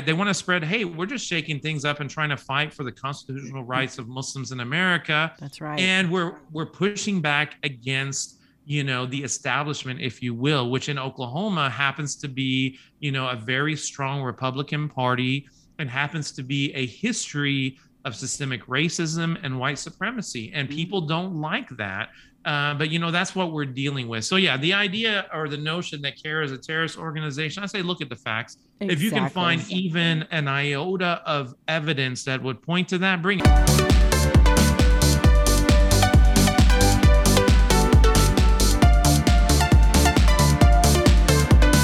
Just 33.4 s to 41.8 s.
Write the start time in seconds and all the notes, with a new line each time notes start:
Already playing: F#3 A3 D4
33.45 D5 F#5, kick, closed hi-hat
33.56 closed hi-hat
33.67 D2, open hi-hat
33.78 F#4 D5, closed hi-hat
33.90 kick, snare, closed hi-hat
34.01 closed hi-hat
34.12 D2 A4 C5, open hi-hat
34.23 closed hi-hat
34.34 kick, closed hi-hat
34.46 D4 B4, closed hi-hat
34.57 D2, snare, open hi-hat
34.68 closed hi-hat
34.79 D4 B4, kick, snare, closed hi-hat
34.91 closed hi-hat
35.02 D2, open hi-hat
35.13 closed hi-hat
35.24 G3 B3 B4 D5, kick, closed hi-hat
35.35 closed hi-hat
35.46 G1, open hi-hat
35.58 closed hi-hat
35.69 B4 D5, kick, snare, closed hi-hat
35.80 closed hi-hat
35.91 G1, open hi-hat
36.02 D5 F#5, closed hi-hat
36.14 kick, closed hi-hat
36.25 closed hi-hat
36.36 G1, snare, open hi-hat
36.47 D5 F#5
36.58 kick, snare, closed hi-hat
36.70 B4 G5, closed hi-hat
36.81 G1, open hi-hat
36.92 closed hi-hat
37.03 B4 D5, kick, closed hi-hat
37.14 closed hi-hat
37.25 G1, open hi-hat
37.37 G4 B4, closed hi-hat
37.48 kick, snare, closed hi-hat
37.59 closed hi-hat
37.70 G1 F#4 A4, open hi-hat
37.82 closed hi-hat
37.93 kick, closed hi-hat
38.04 F#4 A4, closed hi-hat
38.15 G1, snare, open hi-hat
38.26 closed hi-hat
38.37 F#4 A4, kick, snare, closed hi-hat
38.49 closed hi-hat
38.60 G1, open hi-hat
38.71 closed hi-hat
38.82 F3 A3 D4 D5 F5, kick, closed hi-hat
38.93 closed hi-hat
39.05 D2, open hi-hat
39.16 closed hi-hat
39.27 D5 F5, kick, snare, closed hi-hat
39.38 closed hi-hat
39.49 D2, open hi-hat
39.61 F5 A5, closed hi-hat
39.72 kick, closed hi-hat
39.83 closed hi-hat
39.94 D2, snare, open hi-hat
40.05 F5 A5, closed hi-hat
40.17 kick, snare, closed hi-hat
40.28 D5 B5, closed hi-hat
40.39 D2, open hi-hat
40.50 closed hi-hat
40.61 B3 D5 F5, kick, closed hi-hat
40.72 closed hi-hat
40.84 D2, open hi-hat
40.95 F4 D5, closed hi-hat
41.06 kick, snare, closed hi-hat
41.17 closed hi-hat
41.28 D2 A4 C5, open hi-hat
41.40 closed hi-hat
41.51 kick, closed hi-hat
41.62 D4 B4, closed hi-hat
41.73 D2, snare, open hi-hat